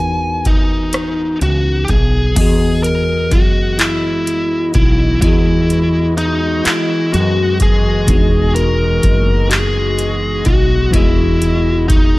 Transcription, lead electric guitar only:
Already playing: G#5
0.47 D#4
1.43 F#4
1.85 G4
1.90 G#4
2.37 G#4
2.83 A#4
3.33 F#4
3.79 E4
4.75 E4
5.21 E4
6.18 D#4
6.66 E4
7.13 F#4
7.62 G#4
8.55 A#4
9.51 G#4
10.46 F#4
10.93 E4
11.88 D#4

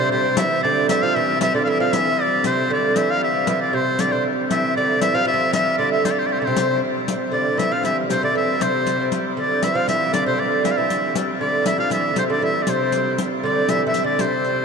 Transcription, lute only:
0.00 C3
0.12 C3
0.39 E3
0.65 D3
0.90 E3
1.03 F3
1.16 E3
1.41 E3
1.54 D3
1.67 E3
1.80 F3
1.93 E3
2.45 C3
2.70 D3
2.96 E3
3.48 E3
3.73 C3
4.00 D3
4.13 C3
4.51 E3
4.77 D3
5.02 E3
5.15 F3
5.25 F3
5.34 F3
5.53 E3
5.79 D3
6.42 D3
6.47 C3
7.32 D3
7.57 E3
7.72 F3
7.84 E3
8.10 C3
8.23 D3
8.35 E3
8.60 C3
9.37 D3
9.63 E3
9.75 F3
9.88 E3
10.13 D3
10.26 C3
10.38 D3
10.64 E3
10.78 E3
11.41 D3
11.63 E3 F3
11.78 F3
11.90 E3
12.16 C3
12.30 D3
12.42 E3
12.67 C3
13.43 D3
13.69 E3
13.87 E3
14.04 D3
14.20 C3

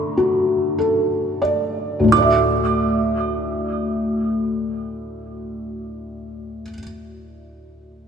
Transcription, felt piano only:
Already playing: D3 A3 A4
0.17 F#4
0.78 A4
1.42 D5
2.00 D2
2.04 A2
2.08 A3
2.13 F#4
2.18 D5
2.22 E5

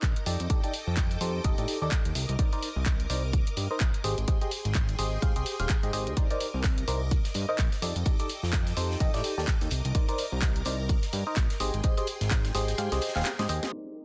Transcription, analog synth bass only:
0.03 A#1
0.26 F2
0.40 F2
0.87 F2
1.21 F2
1.44 F1
1.58 A2
1.82 D#2
2.05 D#2
2.15 C2
2.29 C2
2.76 C2
3.10 C2
3.57 G2
3.81 A#1
4.04 G#1
4.18 G#1
4.65 G#1
4.99 G#1
5.22 G#2
5.36 C2
5.60 D#1
5.83 G#2
5.93 G#1
6.07 D#2
6.54 C2
6.88 C2
7.35 G2
7.59 A#1
7.82 F2
7.96 F2
8.43 F2
8.77 F2
9.00 F1
9.14 A2
9.38 D#2
9.61 D#2
9.71 C2
9.85 C2
10.32 C2
10.66 C2
11.13 G2
11.37 A#1
11.60 G#1
11.74 G#1
12.21 G#1
12.55 G#1
12.78 G#2
12.92 C2
13.15 D#1
13.39 G#2
13.49 D#2

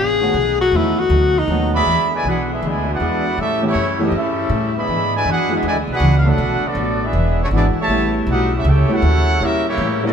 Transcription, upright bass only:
Already playing: A1
0.34 B1
0.72 E2
1.10 D2
1.48 D#2
1.86 E2
2.24 B1
2.62 D2
3.00 E2
3.38 A2
3.75 F#2
4.12 G2
4.49 A2
4.88 G#2
5.25 F#2
5.63 E2
5.74 D2
5.87 B1
6.00 C#2
6.38 B1
6.62 muted upright bass stroke
6.75 A1
7.13 E1
7.51 G#1
7.76 muted upright bass stroke
7.87 A1
8.27 B1
8.64 C#2
8.89 muted upright bass stroke
9.02 D#2
9.40 A#2
9.78 A2

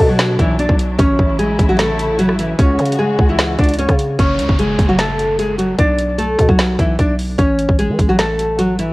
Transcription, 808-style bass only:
0.00 B2
0.39 B1
0.69 B1
0.99 A1
1.19 A1
1.59 A1
2.59 C#2
2.79 C#3
3.19 C#2
3.59 C#2
3.89 C#3
4.19 F#1
4.39 C#2
4.49 F#1
4.79 F#1
5.79 B1
6.39 B2
6.49 B1
6.79 B1
6.99 B1
7.39 A1
7.69 A1
7.89 E3
7.99 A1

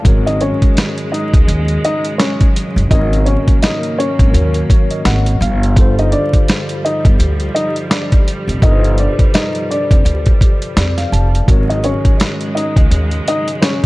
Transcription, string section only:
0.05 C#3 F#3 G#3
2.92 A#3
5.41 F3 G3
11.47 C#3 F#3 G#3

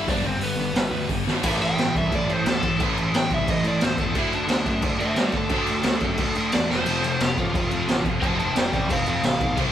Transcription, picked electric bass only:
0.08 G1
0.24 G1
0.39 G1
0.57 G1
0.73 G1
0.90 D2
1.10 G1
1.25 G#1
1.44 A1
1.78 A1
1.96 C2
2.12 A1
2.29 A2
2.46 D2
2.62 A2
2.80 A1
3.13 A1
3.31 C2
3.48 A1
3.64 A2
3.82 D2
3.97 E2
4.15 D2
4.48 D2
4.65 F#2
4.83 D2
4.99 D3
5.16 G2
5.33 D3
5.50 D2
5.85 D2
6.01 F#2
6.18 D2
6.37 D3
6.55 E2
6.71 F1
6.86 F1
7.21 F1
7.38 A1
7.54 F1
7.71 F2
7.88 A1
8.04 F2
8.21 F1
8.57 F1
8.72 A1
8.89 F1
9.07 F2
9.23 A1
9.40 B1
9.57 C2

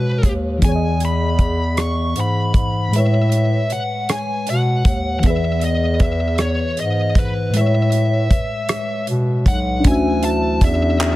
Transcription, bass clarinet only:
Already playing: B2
0.24 D#2
0.62 E2
2.16 G#2
2.54 G#2
2.94 A2
3.72 B2
4.49 B2
4.86 D#2
5.24 E2
6.79 G#2
7.16 G#2
7.55 A2
8.31 B2
9.09 B2
9.46 B1
9.85 D2
10.62 E2

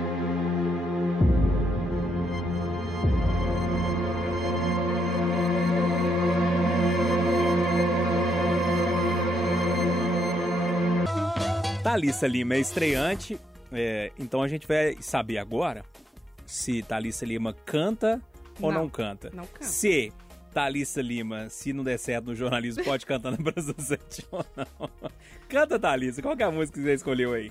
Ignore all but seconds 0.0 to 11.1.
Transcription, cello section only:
Already playing: F3 C4 F4 G#4
1.20 F3
2.14 A#3
2.57 F4
3.18 C5 C#5

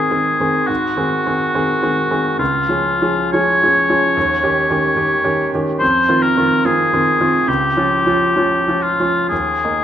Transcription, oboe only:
Already playing: G#4
0.67 F#4
2.39 F4
3.33 C#5
5.79 C5
6.22 A#4
6.65 G#4
7.48 G4
8.83 F4
9.29 G#4

